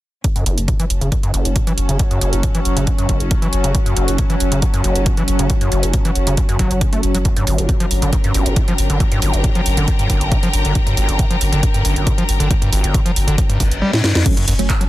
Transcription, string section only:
0.24 7.25 C#4 loud
0.42 7.25 A4 medium
0.60 7.25 A5 medium
0.96 7.25 F#5 medium
7.25 13.82 D3 medium
7.58 13.82 A#4 medium
7.86 13.82 A#5 medium
8.03 13.82 G5 medium
14.26 14.88 C#4 medium
14.64 14.88 A4 medium

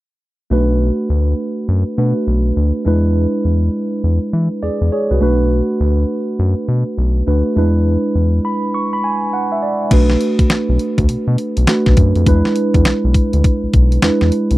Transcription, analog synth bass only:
0.51 0.91 B1 medium
1.10 1.34 D2 medium
1.68 1.84 F#2 loud
1.98 2.13 B2 medium
2.27 2.52 B1 medium
2.57 2.72 D2 medium
2.86 3.27 E2 loud
3.45 3.70 E2 medium
4.04 4.19 E2 medium
4.33 4.49 E3 medium
4.63 4.70 E2 soft
4.81 4.90 E2 medium
5.11 5.20 C2 medium
5.21 5.62 B1 medium
5.80 6.05 D2 medium
6.39 6.55 F#2 loud
6.68 6.84 B2 medium
6.98 7.23 B1 medium
7.27 7.43 D2 medium
7.56 7.97 E2 loud
8.15 8.40 E2 medium
9.91 10.16 B1 loud
10.39 10.44 B1 soft
10.69 10.78 B1 medium
10.98 11.07 D2 medium
11.09 11.17 B2 soft
11.27 11.37 B2 medium
11.57 11.66 B1 medium
11.87 11.96 B1 medium
11.97 12.13 F#2 medium
12.16 12.25 F2 medium
12.27 12.43 E2 loud
12.75 12.84 E2 medium
12.86 12.93 B1 soft
13.04 13.13 B1 loud
13.33 13.43 D2 medium
13.63 13.67 B1 soft
13.74 13.99 B1 medium
14.03 14.11 E2 soft
14.22 14.31 E2 medium
14.51 14.58 C2 medium

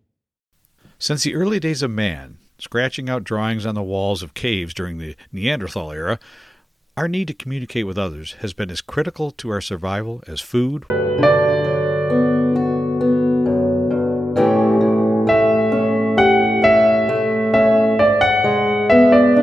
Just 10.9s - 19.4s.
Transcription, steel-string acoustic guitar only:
10.90 13.45 G2 medium
10.90 11.17 D3 medium
10.90 11.63 F#3 soft
11.18 14.35 D3 medium
11.64 14.35 F#3 soft
12.10 12.99 B3 soft
12.56 14.31 F#4 soft
13.01 14.30 B3 soft
13.46 13.90 F#2 medium
13.91 14.36 G2 soft
14.36 17.98 A2 medium
14.36 14.80 E3 soft
14.36 15.26 A3 soft
14.36 15.71 C#4 soft
14.36 16.16 G4 medium
14.81 17.93 E3 medium
15.27 17.08 A3 soft
15.72 16.61 C#4 medium
16.17 17.93 G4 medium
16.62 17.52 C#4 soft
17.09 17.94 A3 medium
17.54 17.93 C#4 soft
17.99 19.42 G#2 medium
18.44 19.42 G#3 medium
18.91 19.42 B3 soft
19.36 19.42 D4 soft

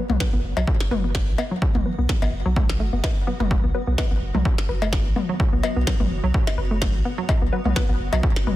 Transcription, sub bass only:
0.10 0.18 B1 medium
0.33 0.42 A1 loud
0.44 0.54 F#1 loud
0.57 0.65 B1 medium
0.91 1.29 F#1 medium
1.28 1.36 B1 medium
1.75 1.83 B1 medium
1.98 2.07 B1 medium
2.22 2.31 A1 loud
2.33 2.43 F#1 loud
2.46 2.82 B1 medium
2.80 2.90 F#1 medium
2.93 3.02 F#1 medium
3.40 3.58 F#1 loud
3.64 3.72 B1 medium
3.87 3.96 B1 medium
4.11 4.20 A1 loud
4.22 4.32 F#1 loud
4.35 4.43 B1 medium
4.69 5.07 F#1 medium
5.05 5.14 B1 loud
5.53 5.61 B1 medium
5.76 5.85 B1 medium
6.00 6.09 A1 loud
6.11 6.21 F#1 loud
6.24 6.32 B1 medium
6.58 6.96 F#1 medium
6.94 7.03 B1 loud
7.42 7.50 B1 medium
7.65 7.74 B1 medium
7.89 7.98 A1 loud
8.00 8.10 F#1 loud
8.13 8.21 B1 medium
8.47 8.55 F#1 medium

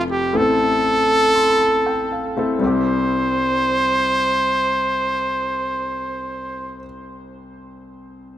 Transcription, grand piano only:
0.00 0.30 F1 medium
0.00 0.30 F2 medium
0.00 0.33 A3 medium
0.00 0.35 C4 medium
0.00 0.35 F4 medium
0.00 0.35 A4 medium
0.33 2.33 A1 soft
0.33 2.33 A2 soft
0.33 1.23 A3 medium
0.33 0.40 B3 soft
0.33 1.23 E4 medium
0.33 1.24 A4 medium
0.40 1.26 C4 medium
1.35 1.49 C6 medium
1.50 1.60 B5 soft
1.60 1.84 A5 medium
1.86 2.10 G5 soft
2.12 2.36 F5 medium
2.36 2.59 A3 medium
2.36 2.59 C4 medium
2.36 2.60 E4 medium
2.36 2.60 A4 medium
2.36 2.61 E5 soft
2.59 6.79 C2 medium
2.59 6.76 G3 medium
2.59 6.78 C4 medium
2.64 6.81 E4 medium
2.64 6.83 G4 medium

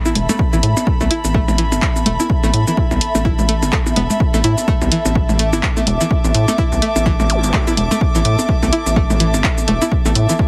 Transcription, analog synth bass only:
0.15 0.27 E1 loud
0.53 0.61 A1 loud
0.63 0.74 A2 loud
1.01 1.09 C2 medium
1.25 1.43 A1 medium
1.48 1.74 A1 medium
1.72 1.80 G1 loud
2.06 2.17 E1 medium
2.44 2.52 A1 loud
2.54 2.65 A2 loud
2.91 2.99 C2 loud
3.15 3.34 A1 medium
3.39 3.64 A1 medium
3.63 3.71 G1 loud
3.96 4.08 E1 loud
4.34 4.42 A1 loud
4.44 4.55 A2 loud
4.82 4.90 C2 loud
5.05 5.24 A1 medium
5.29 5.55 A1 loud
5.53 5.61 G1 loud
5.87 5.98 E1 loud
6.25 6.33 A1 loud
6.34 6.46 A2 loud
6.72 6.80 C2 medium
6.96 7.15 A1 medium
7.20 7.45 A1 loud
7.44 7.52 G1 loud
7.77 7.89 E1 loud
8.15 8.23 A1 loud
8.25 8.36 A2 loud
8.63 8.71 C2 loud
8.86 9.05 A1 medium
9.10 9.36 A1 loud
9.34 9.42 G1 loud
9.68 9.79 E1 medium
10.05 10.14 A1 loud
10.15 10.27 A2 loud

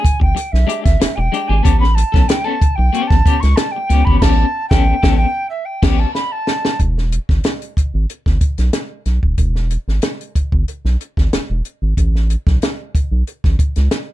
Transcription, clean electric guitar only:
0.03 muted clean electric guitar stroke soft
0.20 muted clean electric guitar stroke soft
0.35 muted clean electric guitar stroke soft
0.67 0.82 G#3 medium
0.67 0.83 D4 medium
0.67 0.83 G4 medium
0.84 muted clean electric guitar stroke medium
1.00 muted clean electric guitar stroke soft
1.18 muted clean electric guitar stroke soft
1.32 1.47 G#3 medium
1.32 1.48 D4 medium
1.32 1.48 G4 medium
1.49 1.62 G#3 medium
1.49 1.63 D4 medium
1.49 1.63 G4 medium
1.63 1.83 B3 medium
1.63 1.83 C#4 medium
1.63 1.84 G4 loud
1.96 muted clean electric guitar stroke soft
2.12 2.28 B3 medium
2.12 2.27 C#4 medium
2.12 2.26 A4 medium
2.29 muted clean electric guitar stroke soft
2.44 2.59 B3 medium
2.44 2.60 C#4 medium
2.44 2.62 A4 medium
2.78 muted clean electric guitar stroke soft
2.93 3.14 B3 medium
2.93 3.10 C#4 loud
2.93 3.09 G4 loud
3.11 muted clean electric guitar stroke soft
3.26 3.41 B3 medium
3.26 3.41 C#4 medium
3.26 3.41 G4 medium
3.58 muted clean electric guitar stroke soft
3.76 muted clean electric guitar stroke soft
3.89 4.05 B3 medium
3.89 4.05 C#4 medium
3.89 4.05 G4 medium
4.06 4.21 B3 medium
4.06 4.21 C#4 medium
4.06 4.20 G4 medium
4.22 4.44 B3 loud
4.22 4.45 C#4 loud
4.22 4.45 G4 loud
4.72 4.95 B3 medium
4.72 4.94 C#4 loud
4.72 4.93 A4 loud
5.03 5.26 B3 loud
5.03 5.25 C#4 loud
5.03 5.25 A4 loud
5.83 6.05 B3 loud
5.83 6.06 C#4 medium
5.83 6.06 G4 loud

